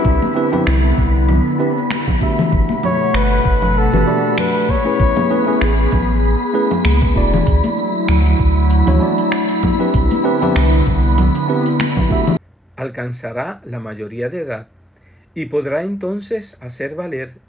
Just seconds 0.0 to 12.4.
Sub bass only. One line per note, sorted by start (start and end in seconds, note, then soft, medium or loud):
0.05 0.19 C2 medium
0.67 0.92 C2 loud
0.98 1.40 C2 loud
2.52 2.66 G1 loud
3.14 3.40 G1 loud
3.45 3.88 G1 medium
3.93 4.04 G1 medium
4.99 5.13 A1 medium
5.61 5.87 A1 medium
5.92 6.35 A1 loud
6.85 7.11 C#2 medium
7.16 7.42 E1 loud
7.47 7.61 D2 medium
8.08 8.34 D2 loud
8.39 8.82 D2 medium
8.87 8.99 D2 medium
9.94 10.08 C2 medium
10.56 10.82 C2 loud
10.87 11.30 C2 medium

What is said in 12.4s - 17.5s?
alcanzará la mayoría de edad y podrá entonces hacer valer